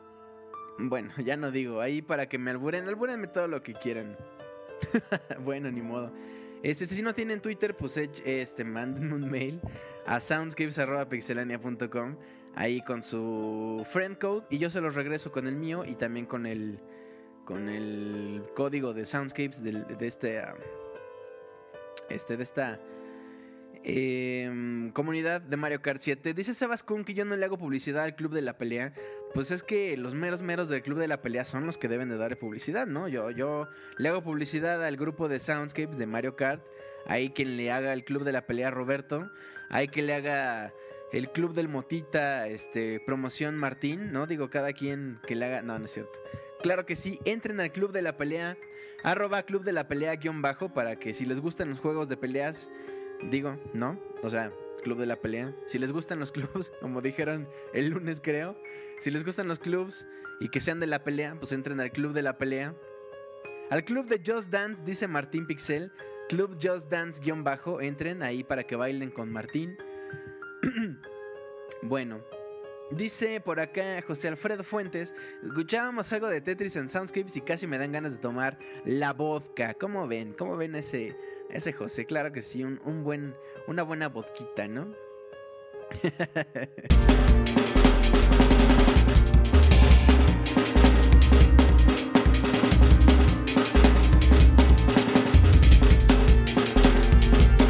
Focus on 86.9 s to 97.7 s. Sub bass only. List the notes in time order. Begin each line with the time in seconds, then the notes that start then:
87.00 G1
87.28 F1
87.75 F1
88.22 G1
88.51 G1
88.78 F1
89.15 D1
89.53 D2
89.71 C2
90.00 C2
90.28 A#1
90.76 A#1
91.22 C2
91.51 C2
91.78 A#1
92.72 C2
93.01 C2
93.28 A#1
93.75 A#1
94.22 C2
94.50 C2
94.78 A#1
95.34 F2
95.53 D#2
95.63 C2
95.71 G1
96.01 G1
96.28 F1
96.76 F1
97.22 G1
97.51 G1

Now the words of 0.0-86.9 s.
Bueno, ya no digo, ahí para que me alburen, albúrenme todo lo que quieran. bueno, ni modo. Este, si no tienen Twitter, pues ech- este, manden un mail a soundscapes.pixelania.com ahí con su friend code y yo se los regreso con el mío y también con el con el código de Soundscapes del- de, este ah, este de esta em, comunidad de Mario Kart 7. Dice Sebas Kun que yo no le hago publicidad al club de la pelea. Pues es que los meros meros del club de la pelea son los que deben de darle publicidad, ¿no? Yo, yo le hago publicidad al grupo de Soundscapes de Mario Kart. Hay quien le haga el club de la pelea a Roberto. Hay que le haga el club del Motita, este, promoción Martín, ¿no? Digo, cada quien que le haga. No, no es cierto. Claro que sí, entren al club de la pelea, arroba club de la pelea guion bajo, para que si les gustan los juegos de peleas, digo, ¿no? O sea, club de la pelea. Si les gustan los clubs, como dijeron el lunes creo, si les gustan los clubs y que sean de la pelea, pues entren al club de la pelea. Al club de Just Dance, dice Martín Pixel, club Just Dance guion bajo, entren ahí para que bailen con Martín. Bueno, dice por acá José Alfredo Fuentes, escuchábamos algo de Tetris en Soundscapes y casi me dan ganas de tomar la vodka. ¿Cómo ven? ¿Cómo ven ese, ese José? Claro que sí, un, buen, una buena vodquita, ¿no?